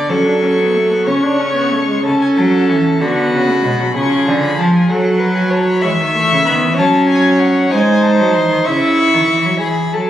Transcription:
Already playing: violin D5
0.08 cello F#3, viola C#4, violin A4 C#6
0.25 viola D4
0.42 viola C#4
0.58 viola B3
0.74 viola A3
0.90 viola B3
1.06 cello C#3, viola C#4, violin C#5 C#6
1.23 viola D4
1.39 viola C#4
1.56 viola B3
1.72 viola A3
1.88 viola G#3
2.04 cello C#3, viola C#4, violin A4 A5
2.21 violin G#5
2.37 cello F#3, violin A5
2.54 violin F#5
2.68 cello E3, violin G#5
2.85 violin A5
3.01 cello D3, viola B3, violin F#4 B5
3.10 violin C#6
3.16 violin B5
3.33 cello C#3
3.48 viola A3
3.63 cello B2, viola G#3
3.80 viola F#3
3.95 cello C#3, viola F3, violin G#4 C#6
4.27 cello D3
4.42 violin B5
4.58 cello F3, violin A5
4.74 violin G#5
4.89 viola F#3, cello F#3, violin A4 F#5
5.19 violin B4
5.35 violin G#5
5.50 violin C#5 A5
5.68 violin B5
5.82 cello E3, viola G#3, violin E5 C#6
6.00 cello D#3
6.13 cello E3, viola A3, violin C#6
6.31 cello C#3
6.45 cello D#3, viola B3, violin B5
6.62 cello E3
6.76 cello F#3, viola C#4, violin C#5 A5
7.09 violin G#5
7.39 violin F#5
7.71 cello G#3, viola D#4, violin C5 G#5
8.02 violin A5
8.19 cello F#3
8.33 cello E3, violin C6
8.51 cello D#3
8.64 cello C#3, viola E4, violin E5 C#6
9.13 cello D#3
9.30 cello E3
9.45 cello F#3
9.60 cello E3, violin G#4 B5
9.93 cello F#3, violin A4 A5

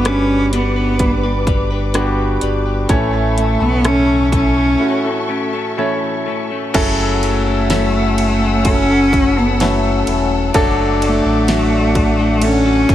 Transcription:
Already playing: sub bass G1, grand piano G2 D3 G3 B3 D4 F#4 B4, string section B4 D6
0.04 grand piano G3 B3 B4, clean electric guitar G3 G4 B4, cello C#4, cross-stick, closed hi-hat
0.53 clean electric guitar G3 D4 G4 B4, cello B3, closed hi-hat
0.76 clean electric guitar D4 G4 B4
0.99 grand piano G3 B3 D4 B4, kick, closed hi-hat
1.23 clean electric guitar D4 G4 B4
1.47 clean electric guitar G3 D4 G4 B4, kick, closed hi-hat
1.71 clean electric guitar D4 G4 B4
1.94 grand piano G3 B3 D4 F#4, clean electric guitar G3 D4 G4 B4, cross-stick, closed hi-hat
2.01 grand piano G4
2.41 sub bass G1, clean electric guitar G3 D4 G4 B4, closed hi-hat
2.66 clean electric guitar D4 G4 B4
2.89 sub bass A1, clean electric guitar A2 E3 A3 C#4 E4 A4, grand piano A2 E3 A3 C#4 E4 C#5, cello A3, string section A4 E5 C#6, kick, closed hi-hat
3.13 clean electric guitar A3 C#4 E4 A4, cross-stick
3.37 grand piano A3 C#4 E4 C#5, closed hi-hat
3.60 sub bass B1, clean electric guitar A3 C#4 E4 A4, cello B3
3.84 clean electric guitar A2 E3 A3 C#4 E4 A4, grand piano A3 C#4 E4 A4, cello C#4, cross-stick, closed hi-hat
4.32 clean electric guitar A3 C#4 E4 A4, cello C#4, kick, closed hi-hat
4.56 clean electric guitar A3 C#4 E4 A4
4.80 grand piano A3 C#4 E4 F#4
5.04 clean electric guitar A3 C#4 E4 A4
5.29 clean electric guitar A3 C#4 E4 A4
5.53 clean electric guitar A3 C#4 E4 A4
5.77 clean electric guitar A2 E3 A3 C#4 E4 A4, grand piano A3 C#4 E4 C#5
6.26 clean electric guitar A3 C#4 E4 A4
6.50 clean electric guitar A3 C#4 E4 A4
6.74 sub bass F#1, grand piano C#3 F#3 C#4 E4 A4, clean electric guitar F#3 A3 C#4 E4 A4, french horn section C#4, string section A4 F#5 E6, kick, crash, ride
7.22 clean electric guitar A3 C#4 E4 A4, cello A3, ride
7.46 clean electric guitar C#4 E4 A4
7.70 grand piano F#3 C#4 E4 A4, clean electric guitar F#3 A3 C#4 E4 A4, snare, ride
7.94 clean electric guitar C#4 E4 A4
8.18 ride
8.42 clean electric guitar C#4 E4 A4
8.65 grand piano F#3 C#4 E4 A4, cello C#4, kick, ride
8.89 clean electric guitar C#4 E4 A4
9.13 clean electric guitar A3 C#4 E4 A4, kick, ride
9.37 cello B3, clean electric guitar C#4 E4 A4
9.60 clean electric guitar F#3 A3 C#4 E4 A4, grand piano F#3 C#4 E4 B4, cello A3, snare, ride
10.07 sub bass E1, clean electric guitar A3 C#4 E4 A4, ride
10.54 sub bass F#1, clean electric guitar F#3 A3 D4 F#4 A4, grand piano F#3 A3 D4 A4, french horn section D4, string section F#5 D6, kick, ride
11.01 clean electric guitar A3 D4 F#4 A4, cello A3, ride
11.25 sub bass A1, clean electric guitar D4 F#4 A4
11.48 grand piano F#3 A3 D4 F#4, clean electric guitar F#3 A3 D4 F#4 A4, snare, ride
11.72 clean electric guitar D4 F#4 A4
11.95 kick, ride
12.19 clean electric guitar D4 F#4 A4
12.42 grand piano D3 F#3 A3 A4, cello C#4, string section C#6, ride
12.66 clean electric guitar D4 F#4 A4
12.89 sub bass F#1, clean electric guitar A3 D4 F#4 A4, kick, ride

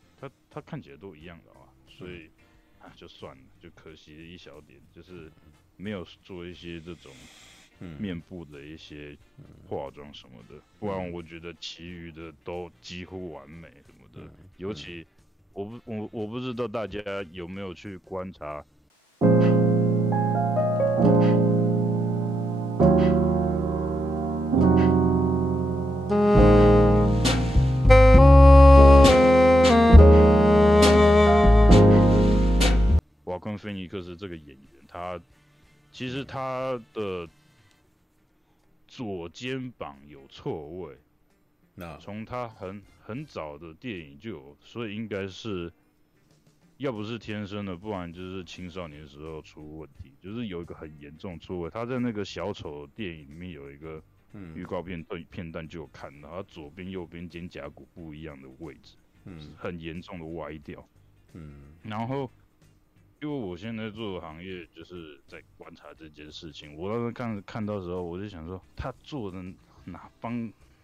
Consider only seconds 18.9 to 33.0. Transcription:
19.21 grand piano A#2 F3 G#3 C#4 C5
20.12 grand piano G#5
20.35 grand piano F5
20.56 grand piano D#5
20.80 grand piano C#5
20.97 grand piano A#2 F3
21.02 grand piano G#3 D4
21.07 grand piano C5
22.80 grand piano D#2 D#3 F#3 F4 C#5
24.52 grand piano F2 C3
24.58 grand piano F#3 D#4
24.63 grand piano F#4
26.11 tenor saxophone G#3
26.35 upright bass A#1, grand piano D#3 A#3 D#4 G#4 C5, brush sweep
27.24 snare, hi-hat pedal
27.55 upright bass C2
27.85 upright bass G#1
27.90 tenor saxophone C4
28.14 upright bass C#2, brush sweep
28.19 tenor saxophone C#4
28.76 grand piano G#3 F4 A#4 D#5
29.04 upright bass E2, snare, hi-hat pedal
29.09 tenor saxophone C4
29.63 snare
29.70 tenor saxophone A#3
29.89 upright bass D#2, grand piano F3 A#3, brush sweep
29.95 tenor saxophone G#3, grand piano D#4 G#4
30.00 grand piano C#5
30.82 grand piano D#5, snare, hi-hat pedal
31.27 grand piano F5
31.44 upright bass A1
31.69 upright bass G#1, grand piano F3 A#3 D#4 G#4, brush sweep, snare
31.74 grand piano C5
32.60 snare, hi-hat pedal
32.89 upright bass D#2

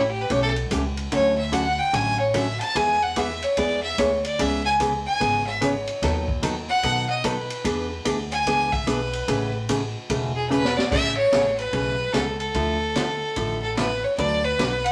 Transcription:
Already playing: upright bass A1
0.01 fiddle E4
0.10 fiddle G4
0.21 fiddle B4
0.30 upright bass B1, hollow-body jazz guitar E3 A3 C#4 G4, fiddle C#5, kick, ride
0.42 fiddle A4
0.56 ride
0.71 upright bass C#2, hollow-body jazz guitar E3 A3 C#4 G4, kick, hi-hat pedal, ride
0.97 ride
1.12 upright bass D2, hollow-body jazz guitar D3 F#3 A3 C#4 F#4, fiddle C#5, kick, ride
1.38 fiddle E5
1.52 hollow-body jazz guitar D3 F#3 A3 C#4 F#4, fiddle F#5, kick, hi-hat pedal, ride
1.79 fiddle G5
1.93 upright bass A1, hollow-body jazz guitar D3 F#3 A3 C#4 F#4, fiddle G#5, kick, ride
2.20 fiddle C#5
2.34 hollow-body jazz guitar D3 F#3 A3 C#4 F#4, fiddle E5, kick, hi-hat pedal, ride
2.60 fiddle A5, ride
2.75 upright bass E2, hollow-body jazz guitar E3 G#3 B3 E4 G#4, fiddle G#5, kick, ride
3.03 fiddle F#5
3.16 hollow-body jazz guitar E3 G#3 B3 E4 G#4, fiddle E5, kick, hi-hat pedal, ride
3.42 fiddle C#5, ride
3.57 upright bass E2, hollow-body jazz guitar E3 G#3 B3 E4 G#4, fiddle D5, kick, ride
3.83 fiddle E5
3.98 upright bass D2, hollow-body jazz guitar E3 G#3 B3 E4 G#4, fiddle C#5, kick, hi-hat pedal, ride
4.24 fiddle D5, ride
4.39 upright bass C#2, hollow-body jazz guitar C#3 E3 B3 C#4 G#4, fiddle E5, kick, ride
4.65 fiddle G#5
4.80 hollow-body jazz guitar C#3 E3 B3 C#4 G#4, kick, hi-hat pedal, ride
5.07 fiddle G#5
5.20 upright bass G#1, hollow-body jazz guitar C#3 E3 B3 C#4 G#4, kick, ride
5.47 fiddle E5
5.61 hollow-body jazz guitar C#3 E3 B3 C#4 G#4, fiddle C#5, kick, hi-hat pedal, ride
5.87 ride
6.02 upright bass D#2, hollow-body jazz guitar D#3 F#3 B3 D#4 A4, kick, snare, ride
6.28 kick
6.43 hollow-body jazz guitar D#3 F#3 B3 D#4 A4, kick, hi-hat pedal, ride
6.69 fiddle F#5
6.83 upright bass B2, hollow-body jazz guitar D#3 F#3 B3 D#4 A4, kick, ride
7.10 fiddle D#5
7.24 hollow-body jazz guitar D#3 F#3 B3 D#4 A4, fiddle B4, kick, hi-hat pedal, ride
7.50 ride
7.64 upright bass E2, hollow-body jazz guitar E3 B3 D4 G#4, kick, ride
8.05 upright bass D2, hollow-body jazz guitar E3 B3 D4 G#4, kick, hi-hat pedal, ride
8.32 fiddle G#5, ride
8.46 upright bass C#2, hollow-body jazz guitar E3 B3 D4 G#4, kick, ride
8.72 fiddle E5, kick
8.87 upright bass B1, hollow-body jazz guitar E3 B3 D4 G#4, fiddle B4, kick, hi-hat pedal, ride
9.13 ride
9.28 upright bass A1, hollow-body jazz guitar C#3 E3 A3 C#4 G#4, kick, ride
9.69 hollow-body jazz guitar C#3 E3 A3 C#4 G#4, kick, hi-hat pedal, ride
10.10 upright bass E1, hollow-body jazz guitar C#3 E3 A3 C#4 G#4, kick, ride
10.36 fiddle G#4
10.50 hollow-body jazz guitar C#3 E3 A3 C#4 G#4, fiddle B4, hi-hat pedal
10.65 snare
10.77 fiddle D5, snare
10.91 upright bass A1, hollow-body jazz guitar C#3 E3 A3 C#4 G#4, fiddle E5, kick, crash
11.17 fiddle C#5
11.32 upright bass A1, hollow-body jazz guitar C#3 E3 A3 C#4 G#4, snare, hi-hat pedal, ride
11.58 fiddle B4, ride
11.73 upright bass B1, hollow-body jazz guitar C#3 E3 A3 C#4 G#4, kick, ride
12.13 upright bass C#2, hollow-body jazz guitar C#3 E3 A3 C#4 G#4, fiddle A4, snare, hi-hat pedal, ride
12.40 fiddle A4, ride
12.54 upright bass D2, hollow-body jazz guitar D3 F3 A3 E4, kick, ride
12.95 hollow-body jazz guitar D3 F3 A3 E4, snare, hi-hat pedal, ride
13.36 upright bass A1, hollow-body jazz guitar D3 F3 A3 E4, kick, ride
13.62 fiddle A4
13.77 hollow-body jazz guitar D3 F3 A3 E4, fiddle B4, snare, hi-hat pedal, ride
14.04 fiddle C#5
14.18 upright bass D2, hollow-body jazz guitar D3 F#3 A3 D4 F#4 B4, fiddle D5, kick, ride
14.45 fiddle B4
14.59 upright bass B1, hollow-body jazz guitar D3 F#3 A3 D4 F#4 B4, snare, hi-hat pedal, ride
14.85 fiddle F#5, ride

